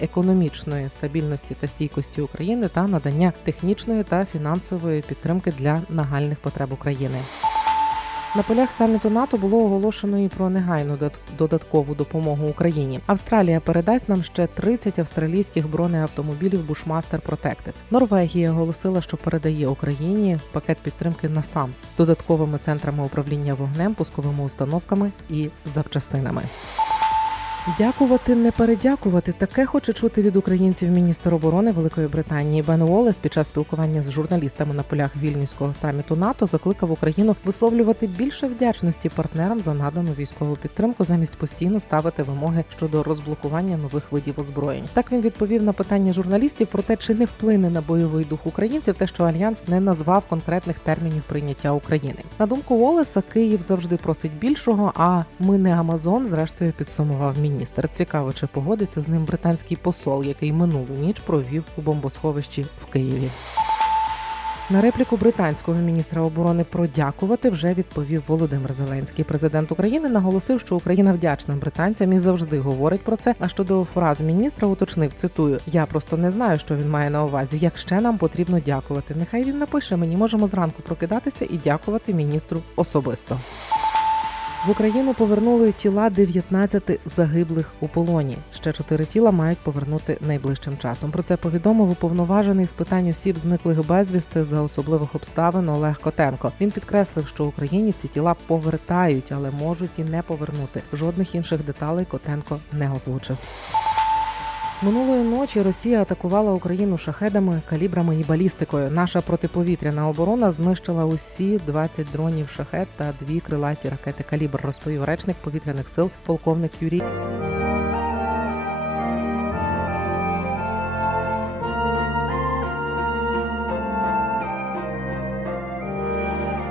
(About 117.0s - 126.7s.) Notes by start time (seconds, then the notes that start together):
Already playing: G1 G2 F3 A#4 D5 F5
117.05 G3 D4 F4 F5
117.22 A#3 G4 D5
117.38 D#2 D#3 G3 G4 D#5 G5
117.43 G3 G5
117.59 A#3 A#4 D#5
117.76 G3 D#4 G4 G5
117.93 A#3 A#4 D#5 G5 A#5
118.11 A3 G4 A#4 F5 A5
118.15 G3 G5
118.32 A#3 A#4 D#5
118.47 D#2 G3 D#5 G5
118.52 G4
118.67 A#3 A#4 D#5
118.83 G3 G4 A#4 G5
118.99 F3 A#3 D5 D#5 F5
119.05 A#4
119.16 G3 D#4 D#5 G5
119.23 G4
119.35 A#3 D#5
119.40 A#4
119.51 F1 F2 F3 A3 A4 D5 F5 A5
119.58 F4
119.70 F3 A4 C5
119.86 G3 A3 F4 A4 D#5 G5
119.91 F4
120.04 F3 A4 C5
120.21 A3 A4 C5
120.25 F4
120.40 F3 A4 C5
120.56 F1 F2 A3 F4 A4 C5 F5 A5 F6
120.75 F3 A4 C5
120.92 A3 F4 A4 C5
121.09 F3 C5
121.13 A4
121.25 A3 F4 A4
121.31 F4
121.42 F3 A4 C5
121.60 D2 D3 F3 A#3 F4 A#4 F5 A#5
121.94 F3 A#3 F4 A#4
122.27 F3 C4 F4 A#4 F5 A5 C6
122.62 D2 F3 A#3 F4 A#4 F5 A#5
122.97 F3 F4 A#4 F5
123.33 F3 A#3 F4 A#4
123.68 C2 C3 F3 A3 D#4 C5 F5 A5
124.03 F3 C4 D#4 C5
124.39 F3 D#4 C5 G5
124.44 G3 D#5
124.74 C2 D#3 F3 D#4 C5 D#5 F5
125.09 F3 D#4 C5 D#5
125.45 F3 C4 D#4 C5 D5 F5
125.81 D2 D3 F3 G3 D4 A#4 D#5 G5
126.20 A#3
126.58 F3 F4 D5 F5